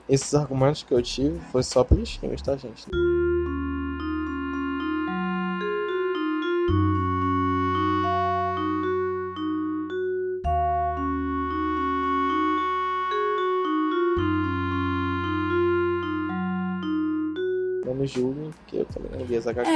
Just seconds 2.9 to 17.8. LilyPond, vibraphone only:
\new Staff \with { instrumentName = "Vibraphone" } { \time 7/4 \key ees \minor \tempo 4 = 112 f'4 des'4 ees'8 des'8 des'8 ees'8 ges4 aes'8 ges'8 ees'8 f'8 | ees'8 des'8 des'4 ees'8 f''4 ees'8 ges'4 ees'4 ges'4 | f''4 des'4 ees'8 des'8 des'8 ees'8 ges'4 aes'8 ges'8 ees'8 f'8 | ees'8 des'8 des'4 ees'8 f'4 ees'8 ges4 ees'4 ges'4 | }